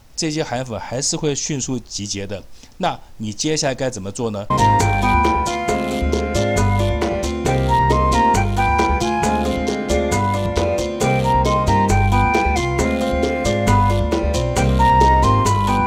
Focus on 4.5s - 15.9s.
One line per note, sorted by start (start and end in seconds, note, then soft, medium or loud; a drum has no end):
4.57 4.79 G#1 medium
4.57 4.80 D#3 medium
4.57 4.79 A#3 medium
4.57 4.79 C4 medium
4.57 5.01 F4 medium
4.57 4.79 G4 medium
4.57 4.82 A#5 loud
4.57 short guiro medium
4.57 maracas medium
4.79 5.11 G1 loud
4.79 5.02 G5 medium
4.79 muted steel-string acoustic guitar stroke medium
4.79 high bongo medium
4.79 long guiro medium
4.79 maracas medium
5.01 5.45 B3 medium
5.01 5.23 B3 soft
5.01 5.23 F4 medium
5.01 5.44 G5 loud
5.01 maracas soft
5.13 5.34 D2 medium
5.23 5.45 G3 medium
5.23 5.45 B3 medium
5.23 5.45 F4 medium
5.23 high bongo medium
5.23 low bongo medium
5.23 short guiro medium
5.23 maracas soft
5.35 5.46 D2 medium
5.46 5.67 D2 medium
5.46 5.69 B3 soft
5.46 5.68 F4 medium
5.46 5.89 F4 medium
5.46 5.88 F5 medium
5.46 short guiro medium
5.46 maracas medium
5.68 6.00 D2 loud
5.68 6.11 D3 medium
5.68 6.12 G#3 medium
5.68 6.12 C4 medium
5.68 6.13 F4 medium
5.68 high bongo medium
5.68 long guiro medium
5.68 maracas medium
5.91 6.34 C4 medium
5.91 7.20 F5 medium
5.91 high bongo soft
5.91 maracas soft
6.01 6.33 D2 medium
6.12 6.34 D3 medium
6.12 6.34 G#3 medium
6.12 6.34 C4 medium
6.12 6.33 F4 medium
6.12 high bongo medium
6.12 short guiro medium
6.12 maracas soft
6.34 6.55 G#2 loud
6.34 6.57 G#3 medium
6.34 6.57 C4 medium
6.34 6.56 D4 medium
6.34 6.56 F4 medium
6.34 high bongo soft
6.34 short guiro medium
6.34 maracas medium
6.56 6.88 G1 loud
6.56 6.78 B3 medium
6.56 muted steel-string acoustic guitar stroke medium
6.56 high bongo medium
6.56 long guiro medium
6.56 maracas medium
6.79 7.01 B3 soft
6.79 7.22 D4 medium
6.79 7.01 F4 medium
6.79 high bongo soft
6.79 maracas soft
6.90 7.11 D2 medium
7.01 7.23 G3 medium
7.01 7.23 B3 medium
7.01 7.22 F4 medium
7.01 high bongo medium
7.01 low bongo medium
7.01 short guiro medium
7.01 maracas soft
7.12 7.22 D2 medium
7.22 7.44 D2 medium
7.22 7.46 B3 soft
7.22 7.44 C4 medium
7.22 7.45 F4 medium
7.22 short guiro medium
7.22 maracas medium
7.45 7.77 C2 loud
7.45 7.89 C3 medium
7.45 7.89 D#3 medium
7.45 7.89 A#3 medium
7.45 7.89 C4 medium
7.45 7.90 C4 medium
7.45 7.90 G4 medium
7.45 7.53 G5 medium
7.45 high bongo medium
7.45 long guiro medium
7.45 maracas medium
7.68 7.94 A#5 loud
7.68 maracas soft
7.78 8.10 C2 medium
7.90 8.11 D#3 medium
7.90 8.12 A#3 medium
7.90 8.12 C4 medium
7.90 8.11 D#4 medium
7.90 8.11 G4 medium
7.90 8.16 C6 loud
7.90 high bongo medium
7.90 short guiro medium
7.90 maracas soft
8.11 8.33 D2 loud
8.11 8.34 D#3 medium
8.11 8.34 A#3 medium
8.11 8.34 C4 medium
8.11 8.55 F4 medium
8.11 8.33 G4 medium
8.11 8.35 A#5 loud
8.11 short guiro medium
8.11 maracas medium
8.34 8.66 G1 loud
8.34 8.42 G5 loud
8.34 muted steel-string acoustic guitar stroke medium
8.34 high bongo medium
8.34 long guiro medium
8.34 maracas medium
8.57 9.00 B3 medium
8.57 8.79 B3 soft
8.57 8.78 F4 medium
8.57 8.98 G5 loud
8.57 maracas soft
8.67 8.88 D2 medium
8.79 9.00 G3 medium
8.79 9.00 B3 medium
8.79 9.00 F4 medium
8.79 high bongo medium
8.79 low bongo medium
8.79 short guiro medium
8.79 maracas soft
8.89 8.99 D2 medium
9.00 9.21 D2 medium
9.00 9.23 B3 soft
9.00 9.44 F4 medium
9.00 9.22 F4 medium
9.00 9.43 G#5 medium
9.00 short guiro medium
9.00 maracas medium
9.22 9.54 D2 loud
9.22 9.67 D3 medium
9.22 9.67 G#3 medium
9.22 9.68 C4 medium
9.22 9.68 F4 medium
9.22 high bongo medium
9.22 long guiro medium
9.22 maracas medium
9.45 9.88 C4 medium
9.45 10.75 F5 medium
9.45 high bongo soft
9.45 maracas soft
9.56 9.88 D2 medium
9.67 9.89 D3 soft
9.67 9.89 G#3 medium
9.67 9.89 C4 medium
9.67 9.88 F4 medium
9.67 high bongo medium
9.67 short guiro medium
9.67 maracas soft
9.89 10.11 D2 loud
9.89 10.11 G#3 medium
9.89 10.11 C4 medium
9.89 10.11 D4 medium
9.89 10.11 F4 medium
9.89 high bongo soft
9.89 short guiro medium
9.89 maracas medium
10.11 10.43 G1 loud
10.11 10.33 B3 medium
10.11 muted steel-string acoustic guitar stroke medium
10.11 high bongo medium
10.11 long guiro medium
10.11 maracas medium
10.34 10.56 B3 soft
10.34 10.77 D4 medium
10.34 10.55 F4 medium
10.34 high bongo soft
10.34 maracas soft
10.45 10.55 D2 medium
10.56 10.76 F2 medium
10.56 10.77 G3 medium
10.56 10.78 B3 medium
10.56 10.77 F4 medium
10.56 high bongo medium
10.56 low bongo medium
10.56 short guiro medium
10.56 maracas soft
10.78 10.98 D2 medium
10.78 10.99 C4 medium
10.78 11.00 F4 medium
10.78 short guiro medium
10.78 maracas medium
11.00 11.32 C2 loud
11.00 11.44 C3 medium
11.00 11.44 D#3 medium
11.00 11.45 A#3 medium
11.00 11.44 C4 medium
11.00 11.45 C4 medium
11.00 11.45 G4 medium
11.00 11.22 G5 medium
11.00 high bongo medium
11.00 long guiro medium
11.00 maracas medium
11.23 11.44 A#5 loud
11.23 maracas soft
11.33 11.65 C2 medium
11.45 11.66 D#3 medium
11.45 11.67 A#3 medium
11.45 11.67 C4 medium
11.45 11.67 D#4 medium
11.45 11.66 G4 medium
11.45 11.66 C6 loud
11.45 high bongo medium
11.45 short guiro medium
11.45 maracas soft
11.67 11.88 G2 loud
11.67 11.90 D#3 medium
11.67 11.89 A#3 medium
11.67 11.89 C4 medium
11.67 12.10 F4 medium
11.67 11.89 G4 medium
11.67 11.88 A#5 loud
11.67 short guiro medium
11.67 maracas medium
11.89 12.21 G1 loud
11.89 12.10 G5 loud
11.89 muted steel-string acoustic guitar stroke medium
11.89 high bongo medium
11.89 long guiro medium
11.89 maracas loud
12.11 12.55 B3 medium
12.11 12.34 B3 soft
12.11 12.33 F4 soft
12.11 12.57 G5 loud
12.11 maracas soft
12.23 12.44 D2 medium
12.34 12.56 G3 medium
12.34 12.56 B3 medium
12.34 12.55 F4 medium
12.34 high bongo medium
12.34 low bongo medium
12.34 short guiro medium
12.34 maracas soft
12.45 12.56 D2 medium
12.55 12.77 C2 medium
12.55 12.78 B3 soft
12.55 12.78 F4 medium
12.55 13.00 F4 medium
12.55 13.00 F5 medium
12.55 short guiro medium
12.55 maracas medium
12.78 13.10 D2 loud
12.78 13.22 D3 medium
12.78 13.22 G#3 medium
12.78 13.23 C4 medium
12.78 13.23 F4 medium
12.78 high bongo medium
12.78 long guiro medium
12.78 maracas medium
13.00 13.44 C4 medium
13.00 14.30 F5 medium
13.00 high bongo soft
13.00 maracas soft
13.12 13.43 D2 medium
13.23 13.44 D3 medium
13.23 13.45 G#3 soft
13.23 13.45 C4 medium
13.23 13.44 F4 medium
13.23 high bongo medium
13.23 short guiro medium
13.23 maracas soft
13.45 13.66 G#2 loud
13.45 13.67 G#3 medium
13.45 13.67 C4 medium
13.45 13.67 D4 medium
13.45 13.66 F4 medium
13.45 high bongo soft
13.45 short guiro medium
13.45 maracas medium
13.67 13.99 G1 loud
13.67 13.89 B3 medium
13.67 muted steel-string acoustic guitar stroke medium
13.67 high bongo medium
13.67 long guiro medium
13.67 maracas medium
13.90 14.11 B3 soft
13.90 14.33 D4 medium
13.90 14.11 F4 soft
13.90 high bongo soft
13.90 maracas soft
14.00 14.21 D2 loud
14.11 14.33 G3 medium
14.11 14.33 B3 medium
14.11 14.33 F4 medium
14.11 high bongo medium
14.11 low bongo medium
14.11 short guiro medium
14.11 maracas soft
14.23 14.33 D2 medium
14.34 14.55 B1 medium
14.34 14.56 B3 soft
14.34 14.55 C4 medium
14.34 14.55 F4 medium
14.34 short guiro medium
14.34 maracas medium
14.56 14.88 C2 loud
14.56 14.99 C3 medium
14.56 14.99 D#3 medium
14.56 15.00 A#3 medium
14.56 14.99 C4 medium
14.56 15.00 C4 medium
14.56 15.00 G4 medium
14.56 14.63 G5 loud
14.56 high bongo medium
14.56 long guiro medium
14.56 maracas medium
14.79 15.24 A#5 loud
14.79 maracas soft
14.89 15.21 C2 medium
15.00 15.22 D#3 medium
15.00 15.22 A#3 soft
15.00 15.22 C4 medium
15.00 15.22 D#4 medium
15.00 15.21 G4 medium
15.00 high bongo medium
15.00 short guiro medium
15.00 maracas soft
15.22 15.44 G#1 loud
15.22 15.45 D#3 medium
15.22 15.45 A#3 medium
15.22 15.44 C4 medium
15.22 15.66 F4 medium
15.22 15.44 G4 medium
15.22 15.47 C6 loud
15.22 short guiro medium
15.22 maracas medium
15.45 15.77 G1 loud
15.45 15.70 B5 loud
15.45 muted steel-string acoustic guitar stroke medium
15.45 high bongo medium
15.45 long guiro medium
15.45 maracas medium
15.67 15.87 B3 medium
15.67 15.87 B3 soft
15.67 15.87 F4 soft
15.67 15.87 G5 loud
15.67 maracas soft
15.78 15.87 D2 medium